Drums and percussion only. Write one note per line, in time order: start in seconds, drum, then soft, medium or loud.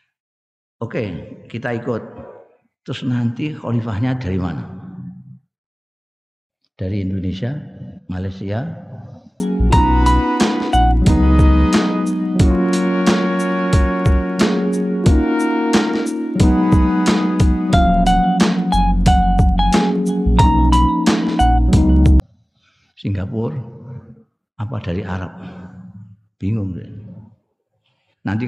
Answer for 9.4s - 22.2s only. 9.73 kick loud
9.73 closed hi-hat medium
10.06 closed hi-hat medium
10.06 shaker medium
10.40 snare loud
10.40 clap loud
10.40 closed hi-hat medium
10.60 snare soft
10.73 shaker medium
11.06 kick loud
11.06 closed hi-hat medium
11.39 kick medium
11.39 shaker medium
11.73 snare loud
11.73 clap medium
11.73 closed hi-hat medium
12.06 shaker medium
12.39 kick loud
12.39 closed hi-hat medium
12.73 closed hi-hat medium
12.73 shaker medium
13.06 snare loud
13.06 clap loud
13.06 closed hi-hat medium
13.40 shaker medium
13.73 kick medium
13.73 closed hi-hat medium
14.05 kick medium
14.05 shaker medium
14.39 snare loud
14.39 clap medium
14.39 closed hi-hat medium
14.73 shaker medium
15.06 kick loud
15.06 closed hi-hat medium
15.40 shaker medium
15.73 snare loud
15.73 clap loud
15.73 closed hi-hat medium
15.94 snare soft
16.06 shaker medium
16.40 kick loud
16.40 closed hi-hat medium
16.72 kick medium
16.72 shaker medium
17.06 snare loud
17.06 clap medium
17.06 closed hi-hat medium
17.40 kick medium
17.40 closed hi-hat medium
17.40 shaker medium
17.73 kick loud
17.73 closed hi-hat medium
18.06 closed hi-hat medium
18.06 shaker medium
18.40 snare loud
18.40 clap loud
18.40 closed hi-hat medium
18.73 shaker medium
19.06 kick loud
19.06 closed hi-hat loud
19.39 kick medium
19.39 shaker medium
19.72 snare loud
19.72 clap medium
19.72 closed hi-hat medium
20.06 shaker medium
20.39 kick loud
20.39 closed hi-hat medium
20.73 closed hi-hat medium
20.73 shaker medium
21.06 snare loud
21.06 clap loud
21.06 closed hi-hat medium
21.27 snare soft
21.39 shaker medium
21.73 kick loud
21.73 closed hi-hat medium
22.06 kick medium
22.06 shaker medium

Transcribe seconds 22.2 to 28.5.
Singapura, apa dari Arab? Bingung deh. Nanti